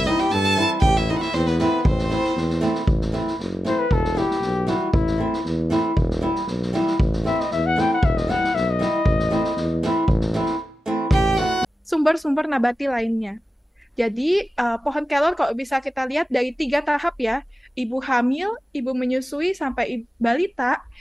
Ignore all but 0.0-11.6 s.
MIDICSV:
0, 0, Header, 1, 6, 480
1, 0, Start_track
1, 0, Tempo, 514139
1, 768, Time_signature, 2, 2, 24, 8
1, 10875, End_track
2, 0, Start_track
2, 0, Title_t, "Violin"
2, 0, Program_c, 0, 40
2, 58, Note_on_c, 0, 75, 98
2, 178, Note_on_c, 0, 79, 97
2, 192, Note_off_c, 0, 75, 0
2, 286, Note_on_c, 0, 81, 127
2, 300, Note_off_c, 0, 79, 0
2, 653, Note_off_c, 0, 81, 0
2, 752, Note_on_c, 0, 79, 115
2, 904, Note_on_c, 0, 76, 96
2, 918, Note_off_c, 0, 79, 0
2, 1020, Note_on_c, 0, 75, 91
2, 1034, Note_off_c, 0, 76, 0
2, 1089, Note_off_c, 0, 75, 0
2, 1095, Note_on_c, 0, 78, 66
2, 1131, Note_on_c, 0, 76, 97
2, 1145, Note_off_c, 0, 78, 0
2, 1248, Note_on_c, 0, 72, 94
2, 1262, Note_off_c, 0, 76, 0
2, 1369, Note_on_c, 0, 71, 85
2, 1383, Note_off_c, 0, 72, 0
2, 1482, Note_off_c, 0, 71, 0
2, 1488, Note_on_c, 0, 71, 65
2, 1710, Note_off_c, 0, 71, 0
2, 1723, Note_on_c, 0, 72, 90
2, 2406, Note_off_c, 0, 72, 0
2, 10381, Note_on_c, 0, 79, 112
2, 10619, Note_on_c, 0, 78, 117
2, 10633, Note_off_c, 0, 79, 0
2, 10875, Note_off_c, 0, 78, 0
2, 10875, End_track
3, 0, Start_track
3, 0, Title_t, "Trumpet"
3, 0, Program_c, 1, 56
3, 75, Note_on_c, 1, 63, 74
3, 186, Note_on_c, 1, 67, 81
3, 200, Note_off_c, 1, 63, 0
3, 320, Note_on_c, 1, 69, 88
3, 334, Note_off_c, 1, 67, 0
3, 669, Note_off_c, 1, 69, 0
3, 794, Note_on_c, 1, 67, 86
3, 923, Note_on_c, 1, 64, 77
3, 937, Note_off_c, 1, 67, 0
3, 1035, Note_on_c, 1, 63, 72
3, 1049, Note_off_c, 1, 64, 0
3, 1112, Note_off_c, 1, 63, 0
3, 1118, Note_on_c, 1, 66, 52
3, 1153, Note_on_c, 1, 64, 69
3, 1167, Note_off_c, 1, 66, 0
3, 1263, Note_on_c, 1, 60, 83
3, 1277, Note_off_c, 1, 64, 0
3, 1391, Note_on_c, 1, 59, 62
3, 1405, Note_off_c, 1, 60, 0
3, 1496, Note_off_c, 1, 59, 0
3, 1531, Note_on_c, 1, 59, 69
3, 1733, Note_off_c, 1, 59, 0
3, 1764, Note_on_c, 1, 60, 67
3, 2427, Note_off_c, 1, 60, 0
3, 3434, Note_on_c, 1, 72, 90
3, 3541, Note_on_c, 1, 71, 90
3, 3555, Note_off_c, 1, 72, 0
3, 3669, Note_on_c, 1, 69, 93
3, 3683, Note_off_c, 1, 71, 0
3, 3903, Note_on_c, 1, 67, 79
3, 3917, Note_off_c, 1, 69, 0
3, 4374, Note_on_c, 1, 66, 66
3, 4388, Note_off_c, 1, 67, 0
3, 4604, Note_off_c, 1, 66, 0
3, 4610, Note_on_c, 1, 64, 77
3, 5056, Note_off_c, 1, 64, 0
3, 6787, Note_on_c, 1, 76, 80
3, 6915, Note_on_c, 1, 75, 69
3, 6929, Note_off_c, 1, 76, 0
3, 7020, Note_off_c, 1, 75, 0
3, 7026, Note_on_c, 1, 76, 83
3, 7152, Note_on_c, 1, 78, 99
3, 7166, Note_off_c, 1, 76, 0
3, 7287, Note_on_c, 1, 79, 76
3, 7301, Note_off_c, 1, 78, 0
3, 7395, Note_off_c, 1, 79, 0
3, 7408, Note_on_c, 1, 78, 87
3, 7517, Note_on_c, 1, 76, 80
3, 7531, Note_off_c, 1, 78, 0
3, 7630, Note_on_c, 1, 75, 76
3, 7644, Note_off_c, 1, 76, 0
3, 7747, Note_on_c, 1, 78, 92
3, 7761, Note_off_c, 1, 75, 0
3, 7983, Note_on_c, 1, 76, 82
3, 7997, Note_off_c, 1, 78, 0
3, 8125, Note_on_c, 1, 75, 84
3, 8139, Note_off_c, 1, 76, 0
3, 9312, Note_off_c, 1, 75, 0
3, 10392, Note_on_c, 1, 67, 92
3, 10627, Note_on_c, 1, 66, 83
3, 10641, Note_off_c, 1, 67, 0
3, 10875, Note_off_c, 1, 66, 0
3, 10875, End_track
4, 0, Start_track
4, 0, Title_t, "Nylon-string guitar"
4, 0, Program_c, 2, 24
4, 52, Note_on_c, 2, 52, 54
4, 59, Note_on_c, 2, 55, 54
4, 60, Note_on_c, 2, 60, 59
4, 72, Note_on_c, 2, 64, 67
4, 234, Note_off_c, 2, 52, 0
4, 237, Note_off_c, 2, 60, 0
4, 238, Note_off_c, 2, 55, 0
4, 244, Note_off_c, 2, 64, 0
4, 524, Note_on_c, 2, 52, 69
4, 531, Note_on_c, 2, 55, 67
4, 536, Note_on_c, 2, 60, 70
4, 542, Note_on_c, 2, 64, 68
4, 709, Note_off_c, 2, 52, 0
4, 713, Note_off_c, 2, 55, 0
4, 716, Note_off_c, 2, 60, 0
4, 717, Note_off_c, 2, 64, 0
4, 1010, Note_on_c, 2, 52, 58
4, 1016, Note_on_c, 2, 57, 52
4, 1022, Note_on_c, 2, 60, 55
4, 1029, Note_on_c, 2, 64, 71
4, 1192, Note_off_c, 2, 52, 0
4, 1194, Note_off_c, 2, 57, 0
4, 1198, Note_off_c, 2, 60, 0
4, 1199, Note_off_c, 2, 64, 0
4, 1492, Note_on_c, 2, 52, 77
4, 1496, Note_on_c, 2, 57, 68
4, 1500, Note_on_c, 2, 60, 66
4, 1509, Note_on_c, 2, 64, 82
4, 1673, Note_off_c, 2, 52, 0
4, 1673, Note_off_c, 2, 57, 0
4, 1676, Note_off_c, 2, 60, 0
4, 1680, Note_off_c, 2, 64, 0
4, 1957, Note_on_c, 2, 52, 57
4, 1962, Note_on_c, 2, 57, 50
4, 1967, Note_on_c, 2, 60, 47
4, 1975, Note_on_c, 2, 64, 63
4, 2144, Note_off_c, 2, 52, 0
4, 2147, Note_off_c, 2, 57, 0
4, 2149, Note_off_c, 2, 60, 0
4, 2153, Note_off_c, 2, 64, 0
4, 2436, Note_on_c, 2, 52, 92
4, 2440, Note_on_c, 2, 57, 74
4, 2446, Note_on_c, 2, 60, 64
4, 2453, Note_on_c, 2, 64, 81
4, 2624, Note_off_c, 2, 52, 0
4, 2624, Note_off_c, 2, 57, 0
4, 2628, Note_off_c, 2, 60, 0
4, 2632, Note_off_c, 2, 64, 0
4, 2913, Note_on_c, 2, 52, 63
4, 2923, Note_on_c, 2, 57, 55
4, 2927, Note_on_c, 2, 60, 58
4, 2930, Note_on_c, 2, 64, 77
4, 3102, Note_off_c, 2, 52, 0
4, 3107, Note_off_c, 2, 57, 0
4, 3109, Note_off_c, 2, 60, 0
4, 3110, Note_off_c, 2, 64, 0
4, 3403, Note_on_c, 2, 52, 62
4, 3410, Note_on_c, 2, 57, 51
4, 3414, Note_on_c, 2, 60, 54
4, 3420, Note_on_c, 2, 64, 72
4, 3588, Note_off_c, 2, 52, 0
4, 3590, Note_off_c, 2, 57, 0
4, 3593, Note_off_c, 2, 60, 0
4, 3595, Note_off_c, 2, 64, 0
4, 3870, Note_on_c, 2, 52, 52
4, 3881, Note_on_c, 2, 55, 44
4, 3887, Note_on_c, 2, 59, 52
4, 3891, Note_on_c, 2, 64, 63
4, 4061, Note_off_c, 2, 52, 0
4, 4068, Note_off_c, 2, 55, 0
4, 4069, Note_off_c, 2, 59, 0
4, 4072, Note_off_c, 2, 64, 0
4, 4356, Note_on_c, 2, 52, 65
4, 4365, Note_on_c, 2, 55, 59
4, 4370, Note_on_c, 2, 59, 59
4, 4372, Note_on_c, 2, 64, 68
4, 4545, Note_off_c, 2, 52, 0
4, 4550, Note_off_c, 2, 55, 0
4, 4550, Note_off_c, 2, 59, 0
4, 4553, Note_off_c, 2, 64, 0
4, 4834, Note_on_c, 2, 52, 56
4, 4844, Note_on_c, 2, 57, 49
4, 4851, Note_on_c, 2, 60, 52
4, 4859, Note_on_c, 2, 64, 61
4, 5024, Note_off_c, 2, 52, 0
4, 5029, Note_off_c, 2, 57, 0
4, 5033, Note_off_c, 2, 60, 0
4, 5037, Note_off_c, 2, 64, 0
4, 5321, Note_on_c, 2, 52, 75
4, 5330, Note_on_c, 2, 57, 75
4, 5333, Note_on_c, 2, 60, 73
4, 5340, Note_on_c, 2, 64, 89
4, 5509, Note_off_c, 2, 52, 0
4, 5513, Note_off_c, 2, 57, 0
4, 5514, Note_off_c, 2, 60, 0
4, 5518, Note_off_c, 2, 64, 0
4, 5798, Note_on_c, 2, 52, 61
4, 5805, Note_on_c, 2, 55, 68
4, 5808, Note_on_c, 2, 59, 57
4, 5811, Note_on_c, 2, 64, 71
4, 5987, Note_off_c, 2, 52, 0
4, 5991, Note_off_c, 2, 55, 0
4, 5992, Note_off_c, 2, 59, 0
4, 5993, Note_off_c, 2, 64, 0
4, 6283, Note_on_c, 2, 52, 72
4, 6288, Note_on_c, 2, 55, 72
4, 6293, Note_on_c, 2, 59, 72
4, 6306, Note_on_c, 2, 64, 83
4, 6470, Note_off_c, 2, 52, 0
4, 6472, Note_off_c, 2, 55, 0
4, 6475, Note_off_c, 2, 59, 0
4, 6482, Note_off_c, 2, 64, 0
4, 6759, Note_on_c, 2, 52, 60
4, 6763, Note_on_c, 2, 57, 45
4, 6769, Note_on_c, 2, 60, 58
4, 6778, Note_on_c, 2, 64, 63
4, 6948, Note_off_c, 2, 52, 0
4, 6950, Note_off_c, 2, 57, 0
4, 6955, Note_off_c, 2, 60, 0
4, 6957, Note_off_c, 2, 64, 0
4, 7241, Note_on_c, 2, 52, 56
4, 7248, Note_on_c, 2, 57, 65
4, 7260, Note_on_c, 2, 60, 60
4, 7261, Note_on_c, 2, 64, 75
4, 7430, Note_off_c, 2, 52, 0
4, 7433, Note_off_c, 2, 57, 0
4, 7439, Note_off_c, 2, 60, 0
4, 7439, Note_off_c, 2, 64, 0
4, 7727, Note_on_c, 2, 52, 59
4, 7736, Note_on_c, 2, 55, 52
4, 7742, Note_on_c, 2, 59, 60
4, 7748, Note_on_c, 2, 64, 67
4, 7913, Note_off_c, 2, 52, 0
4, 7919, Note_off_c, 2, 55, 0
4, 7920, Note_off_c, 2, 59, 0
4, 7924, Note_off_c, 2, 64, 0
4, 8208, Note_on_c, 2, 52, 64
4, 8213, Note_on_c, 2, 55, 67
4, 8221, Note_on_c, 2, 59, 61
4, 8227, Note_on_c, 2, 64, 74
4, 8394, Note_off_c, 2, 52, 0
4, 8395, Note_off_c, 2, 55, 0
4, 8400, Note_off_c, 2, 59, 0
4, 8402, Note_off_c, 2, 64, 0
4, 8685, Note_on_c, 2, 52, 63
4, 8689, Note_on_c, 2, 57, 61
4, 8695, Note_on_c, 2, 60, 68
4, 8702, Note_on_c, 2, 64, 74
4, 8873, Note_off_c, 2, 52, 0
4, 8875, Note_off_c, 2, 57, 0
4, 8878, Note_off_c, 2, 60, 0
4, 8880, Note_off_c, 2, 64, 0
4, 9179, Note_on_c, 2, 52, 88
4, 9184, Note_on_c, 2, 57, 65
4, 9195, Note_on_c, 2, 60, 65
4, 9202, Note_on_c, 2, 64, 81
4, 9360, Note_off_c, 2, 52, 0
4, 9361, Note_off_c, 2, 57, 0
4, 9368, Note_off_c, 2, 60, 0
4, 9371, Note_off_c, 2, 64, 0
4, 9654, Note_on_c, 2, 52, 82
4, 9663, Note_on_c, 2, 57, 62
4, 9668, Note_on_c, 2, 60, 64
4, 9674, Note_on_c, 2, 64, 75
4, 9837, Note_off_c, 2, 52, 0
4, 9841, Note_off_c, 2, 57, 0
4, 9844, Note_off_c, 2, 60, 0
4, 9847, Note_off_c, 2, 64, 0
4, 10137, Note_on_c, 2, 52, 72
4, 10141, Note_on_c, 2, 57, 83
4, 10149, Note_on_c, 2, 60, 68
4, 10153, Note_on_c, 2, 64, 92
4, 10319, Note_off_c, 2, 52, 0
4, 10320, Note_off_c, 2, 57, 0
4, 10325, Note_off_c, 2, 60, 0
4, 10326, Note_off_c, 2, 64, 0
4, 10617, Note_on_c, 2, 52, 53
4, 10624, Note_on_c, 2, 57, 63
4, 10631, Note_on_c, 2, 60, 50
4, 10636, Note_on_c, 2, 64, 64
4, 10799, Note_off_c, 2, 52, 0
4, 10801, Note_off_c, 2, 57, 0
4, 10806, Note_off_c, 2, 60, 0
4, 10808, Note_off_c, 2, 64, 0
4, 10875, End_track
5, 0, Start_track
5, 0, Title_t, "Tuba"
5, 0, Program_c, 3, 58
5, 0, Note_on_c, 3, 36, 85
5, 98, Note_off_c, 3, 36, 0
5, 291, Note_on_c, 3, 43, 89
5, 577, Note_off_c, 3, 43, 0
5, 759, Note_on_c, 3, 33, 95
5, 1049, Note_off_c, 3, 33, 0
5, 1249, Note_on_c, 3, 40, 96
5, 1536, Note_off_c, 3, 40, 0
5, 1735, Note_on_c, 3, 33, 86
5, 2020, Note_off_c, 3, 33, 0
5, 2202, Note_on_c, 3, 40, 81
5, 2490, Note_off_c, 3, 40, 0
5, 2680, Note_on_c, 3, 33, 81
5, 2969, Note_off_c, 3, 33, 0
5, 3165, Note_on_c, 3, 30, 69
5, 3453, Note_off_c, 3, 30, 0
5, 3651, Note_on_c, 3, 28, 86
5, 3937, Note_off_c, 3, 28, 0
5, 4125, Note_on_c, 3, 35, 80
5, 4413, Note_off_c, 3, 35, 0
5, 4602, Note_on_c, 3, 33, 85
5, 4892, Note_off_c, 3, 33, 0
5, 5090, Note_on_c, 3, 40, 76
5, 5378, Note_off_c, 3, 40, 0
5, 5572, Note_on_c, 3, 28, 92
5, 5860, Note_off_c, 3, 28, 0
5, 6043, Note_on_c, 3, 35, 75
5, 6333, Note_off_c, 3, 35, 0
5, 6529, Note_on_c, 3, 33, 90
5, 6818, Note_off_c, 3, 33, 0
5, 7021, Note_on_c, 3, 40, 83
5, 7306, Note_off_c, 3, 40, 0
5, 7499, Note_on_c, 3, 28, 96
5, 7785, Note_off_c, 3, 28, 0
5, 7972, Note_on_c, 3, 35, 85
5, 8261, Note_off_c, 3, 35, 0
5, 8455, Note_on_c, 3, 33, 101
5, 8743, Note_off_c, 3, 33, 0
5, 8933, Note_on_c, 3, 40, 87
5, 9221, Note_off_c, 3, 40, 0
5, 9413, Note_on_c, 3, 33, 103
5, 9702, Note_off_c, 3, 33, 0
5, 10374, Note_on_c, 3, 33, 88
5, 10662, Note_off_c, 3, 33, 0
5, 10875, End_track
6, 0, Start_track
6, 0, Title_t, "Drums"
6, 50, Note_on_c, 9, 38, 26
6, 143, Note_off_c, 9, 38, 0
6, 166, Note_on_c, 9, 38, 22
6, 260, Note_off_c, 9, 38, 0
6, 282, Note_on_c, 9, 38, 35
6, 376, Note_off_c, 9, 38, 0
6, 401, Note_on_c, 9, 38, 24
6, 494, Note_off_c, 9, 38, 0
6, 765, Note_on_c, 9, 36, 96
6, 858, Note_off_c, 9, 36, 0
6, 887, Note_on_c, 9, 38, 27
6, 980, Note_off_c, 9, 38, 0
6, 1136, Note_on_c, 9, 38, 27
6, 1230, Note_off_c, 9, 38, 0
6, 1246, Note_on_c, 9, 38, 30
6, 1339, Note_off_c, 9, 38, 0
6, 1370, Note_on_c, 9, 38, 23
6, 1464, Note_off_c, 9, 38, 0
6, 1486, Note_on_c, 9, 38, 35
6, 1579, Note_off_c, 9, 38, 0
6, 1727, Note_on_c, 9, 36, 90
6, 1821, Note_off_c, 9, 36, 0
6, 1853, Note_on_c, 9, 38, 28
6, 1947, Note_off_c, 9, 38, 0
6, 1964, Note_on_c, 9, 38, 23
6, 2057, Note_off_c, 9, 38, 0
6, 2093, Note_on_c, 9, 38, 23
6, 2186, Note_off_c, 9, 38, 0
6, 2214, Note_on_c, 9, 38, 26
6, 2307, Note_off_c, 9, 38, 0
6, 2333, Note_on_c, 9, 38, 22
6, 2427, Note_off_c, 9, 38, 0
6, 2442, Note_on_c, 9, 38, 25
6, 2535, Note_off_c, 9, 38, 0
6, 2565, Note_on_c, 9, 38, 21
6, 2659, Note_off_c, 9, 38, 0
6, 2683, Note_on_c, 9, 36, 92
6, 2777, Note_off_c, 9, 36, 0
6, 2811, Note_on_c, 9, 38, 26
6, 2904, Note_off_c, 9, 38, 0
6, 2921, Note_on_c, 9, 38, 23
6, 3014, Note_off_c, 9, 38, 0
6, 3056, Note_on_c, 9, 38, 24
6, 3149, Note_off_c, 9, 38, 0
6, 3173, Note_on_c, 9, 38, 27
6, 3267, Note_off_c, 9, 38, 0
6, 3409, Note_on_c, 9, 38, 26
6, 3503, Note_off_c, 9, 38, 0
6, 3648, Note_on_c, 9, 36, 76
6, 3741, Note_off_c, 9, 36, 0
6, 3777, Note_on_c, 9, 38, 22
6, 3870, Note_off_c, 9, 38, 0
6, 3888, Note_on_c, 9, 38, 25
6, 3982, Note_off_c, 9, 38, 0
6, 4021, Note_on_c, 9, 38, 23
6, 4114, Note_off_c, 9, 38, 0
6, 4125, Note_on_c, 9, 38, 30
6, 4219, Note_off_c, 9, 38, 0
6, 4356, Note_on_c, 9, 38, 28
6, 4449, Note_off_c, 9, 38, 0
6, 4607, Note_on_c, 9, 36, 91
6, 4700, Note_off_c, 9, 36, 0
6, 4731, Note_on_c, 9, 38, 23
6, 4825, Note_off_c, 9, 38, 0
6, 4976, Note_on_c, 9, 38, 22
6, 5070, Note_off_c, 9, 38, 0
6, 5092, Note_on_c, 9, 38, 23
6, 5185, Note_off_c, 9, 38, 0
6, 5328, Note_on_c, 9, 38, 30
6, 5421, Note_off_c, 9, 38, 0
6, 5571, Note_on_c, 9, 36, 76
6, 5664, Note_off_c, 9, 36, 0
6, 5700, Note_on_c, 9, 38, 22
6, 5794, Note_off_c, 9, 38, 0
6, 5931, Note_on_c, 9, 38, 20
6, 6024, Note_off_c, 9, 38, 0
6, 6044, Note_on_c, 9, 38, 28
6, 6137, Note_off_c, 9, 38, 0
6, 6182, Note_on_c, 9, 38, 20
6, 6275, Note_off_c, 9, 38, 0
6, 6289, Note_on_c, 9, 38, 29
6, 6382, Note_off_c, 9, 38, 0
6, 6413, Note_on_c, 9, 38, 24
6, 6507, Note_off_c, 9, 38, 0
6, 6531, Note_on_c, 9, 36, 87
6, 6624, Note_off_c, 9, 36, 0
6, 6656, Note_on_c, 9, 38, 23
6, 6749, Note_off_c, 9, 38, 0
6, 6774, Note_on_c, 9, 38, 24
6, 6867, Note_off_c, 9, 38, 0
6, 6908, Note_on_c, 9, 38, 22
6, 7002, Note_off_c, 9, 38, 0
6, 7011, Note_on_c, 9, 38, 29
6, 7104, Note_off_c, 9, 38, 0
6, 7261, Note_on_c, 9, 38, 33
6, 7354, Note_off_c, 9, 38, 0
6, 7494, Note_on_c, 9, 36, 93
6, 7587, Note_off_c, 9, 36, 0
6, 7627, Note_on_c, 9, 38, 27
6, 7720, Note_off_c, 9, 38, 0
6, 7742, Note_on_c, 9, 38, 28
6, 7836, Note_off_c, 9, 38, 0
6, 7879, Note_on_c, 9, 38, 23
6, 7973, Note_off_c, 9, 38, 0
6, 7996, Note_on_c, 9, 38, 28
6, 8089, Note_off_c, 9, 38, 0
6, 8225, Note_on_c, 9, 38, 27
6, 8319, Note_off_c, 9, 38, 0
6, 8454, Note_on_c, 9, 36, 81
6, 8548, Note_off_c, 9, 36, 0
6, 8583, Note_on_c, 9, 38, 22
6, 8676, Note_off_c, 9, 38, 0
6, 8695, Note_on_c, 9, 38, 21
6, 8788, Note_off_c, 9, 38, 0
6, 8815, Note_on_c, 9, 38, 21
6, 8909, Note_off_c, 9, 38, 0
6, 8931, Note_on_c, 9, 38, 26
6, 9024, Note_off_c, 9, 38, 0
6, 9173, Note_on_c, 9, 38, 27
6, 9266, Note_off_c, 9, 38, 0
6, 9409, Note_on_c, 9, 36, 77
6, 9503, Note_off_c, 9, 36, 0
6, 9530, Note_on_c, 9, 38, 23
6, 9623, Note_off_c, 9, 38, 0
6, 9641, Note_on_c, 9, 38, 23
6, 9735, Note_off_c, 9, 38, 0
6, 9762, Note_on_c, 9, 38, 19
6, 9855, Note_off_c, 9, 38, 0
6, 10370, Note_on_c, 9, 36, 91
6, 10464, Note_off_c, 9, 36, 0
6, 10603, Note_on_c, 9, 38, 26
6, 10696, Note_off_c, 9, 38, 0
6, 10875, End_track
0, 0, End_of_file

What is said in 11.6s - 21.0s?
sumber-sumber nabati lainnya. Jadi uh, pohon kelor kalau bisa kita lihat dari tiga tahap ya, ibu hamil, ibu menyusui sampai balita,